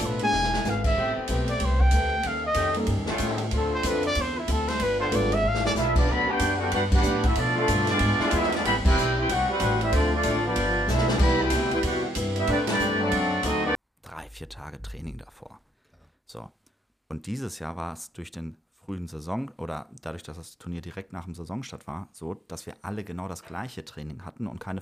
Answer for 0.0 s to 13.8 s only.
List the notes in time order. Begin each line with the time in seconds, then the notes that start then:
Already playing: F3 B3 D4 A4
0.01 A1 B2 A3 D4 F4, kick
0.06 B4
0.19 G#3 B3 D4 E4 G#4, ride
0.23 G#5
0.32 E1 E3 D4 G#4 B4, snare
0.43 snare
0.53 snare
0.63 G#1 E3 D4 G#4 B4, snare, hi-hat pedal
0.70 F5
0.84 E5, kick, crash
0.96 A1 A3 B3 C4 G4 B4, kick
1.16 muted upright bass stroke
1.28 B1 A3 C4 G4 B4, kick, hi-hat pedal, ride
1.48 D5, ride
1.60 C2 A3 C4 G4, kick, ride
1.64 B4 C5
1.80 G5, kick
1.91 D2 A3 C4 G4 B4, kick, hi-hat pedal, ride
2.23 D#2 D#3 C#4 G4 A4, kick, ride
2.27 F5
2.46 D#5
2.54 F2 D#3 A3 C#4 G4 A4, kick, hi-hat pedal, ride
2.74 G3 A#3 C#4 D#4 A4, ride
2.87 G2 D#3 C#4 G4 A4, kick, ride
2.98 D#2
3.06 C#2 D#3 A3 C#4 F4, snare
3.18 A2 D#3 C#4 G4 A4, kick, hi-hat pedal, ride
3.38 ride
3.51 D2 D3 A3 C4 F4 A4, kick, ride
3.56 A4
3.74 C5
3.83 F2 D3 F3 C4 D4 E4 F4 A4, kick, hi-hat pedal, ride
3.88 B4
4.03 D5, ride
4.15 E2 D3 C4 F4, kick, ride
4.19 A4 C5
4.39 E4
4.48 D2 D3 C4 F4 A4, kick, hi-hat pedal, ride
4.68 C5, snare, ride
4.79 G1 G3 D4 F4 B4, kick, ride
4.99 D3 G3 B3 F4 C5
5.11 G#1 G3 B3 D4 F4 A4 B4, kick, hi-hat pedal, ride
5.15 D5
5.32 E5, ride
5.42 A1 G3 D4 F4 B4
5.48 F5
5.54 snare
5.65 D5, snare
5.75 B1 G3 C4 D4 E4 F4 A4 B4 E5, snare, hi-hat pedal
5.96 F3 B3 D4 F4 G4 D5, kick, crash
6.07 D2 G2 D3 F#3 B3 D4 F#5
6.11 G4 D5 B5
6.27 B3 D4 F#4 G4 B4 G5
6.39 F#2 G2 F#3 B3 D4, kick, hi-hat pedal, ride
6.56 D3 G3 B3 D4 F#4 G4 F#5
6.62 D4 F#4 B4 G5
6.72 G2 F#3 B3 D4 F#4 G4 B4 F#5, kick, ride
6.76 D4
6.92 B3 D4 G4 B4 F#5, kick, crash
7.03 G2 A2 F#3, hi-hat pedal
7.07 B3 D4
7.24 C4 E4 F#4 A4 E5, kick, ride
7.35 B2 F3 A3 B3 D4 F4 A4 D5, ride
7.54 D3 A3 B3 D4 F4 D5
7.58 F3 A4
7.68 G2 B2 F3 A3 D4, kick, hi-hat pedal, ride
7.87 G#3 B3 D4 F4 G#4 D5, snare, ride
7.99 G#2 E3 G#3 D4 F4, kick, ride
8.18 E3 G#3 D4 F4, muted upright bass stroke, snare
8.31 E2 E3 G#3 B3 D4 E4 F4 G#4, kick, hi-hat pedal, ride
8.35 D4 B4 E5
8.43 snare
8.52 G#3 B3 D4 F4 G#4 D5, snare, ride
8.63 A1 A2 E3 G3 B3 C4 G4 C5 E5 B5, kick, ride
8.67 D4
8.75 G1
8.85 E1 C4 E4 G4 B4 C5 G5, kick, crash
8.95 B1 A2 G3 C4 D4, hi-hat pedal
9.17 C4 E4 G4 B4 C5 G5
9.29 C2 A2 G3 C4 D4 F#4 G4 B4 F#5, kick, ride
9.48 G3 C4 F#4 B4, muted upright bass stroke
9.52 E4 C5 F#5
9.59 A1 A2 G3 C4 D4 B4, kick, hi-hat pedal, ride
9.81 G3 C4 E4 G4 B4 E5, ride
9.89 D2 D3 F3 A3 D4 F4 C5, kick, ride
9.94 A3 C4 D4 F4 A4 D5
10.13 F3 A3 C4 D4 F4 A4 D5
10.22 A1 D3 A3 D4 F4 D5, kick, hi-hat pedal, ride
10.27 C4 F4
10.45 F3 B3 D4 F4 G4 D5
10.56 G1 G2 F3 B3, kick, ride
10.60 D4
10.88 B1 G2 F3 B3 C4 D4 E4 F4 A4 E5, snare, hi-hat pedal
10.98 snare
11.08 F3 B3 D4 F4 G4 D5, snare
11.17 C2 C3 E3 G3 B3 E4 G4 E5 B5, kick, crash
11.21 G3 B3 E4 C5
11.40 B2 E4 G4 B4 C5 G5
11.50 D2 C3 G3 B3 E4, kick, hi-hat pedal, ride
11.71 B3 E4 G4 B4 C5 G5, ride
11.82 E2 C3 G3 B3 E4 F#4 B4, kick, ride
11.87 D4 G4 F#5
12.15 G2 C3 G3 B3 E4, kick, hi-hat pedal, ride
12.35 G3 B3 C4 E4 B4, ride
12.39 G4 E5
12.47 A2 A3 C4 D4 G4 B4, kick, ride
12.52 B3 E4 G4 D5
12.67 E3 G3 D4, snare, ride
12.73 C4 G4 B4 D5
12.79 G2 A3 C4 G4 B4, hi-hat pedal
12.99 F#3 A3 D4
13.03 C4 F#4 A4 D5
13.10 F#2 D3 F#3 C4 D#4, kick, ride
13.43 D2 D3 F#3 A3 C4 D#4 F#4 A4 D#5, kick, hi-hat pedal, ride
13.65 D#3 B3 D4 F#4 G4 D5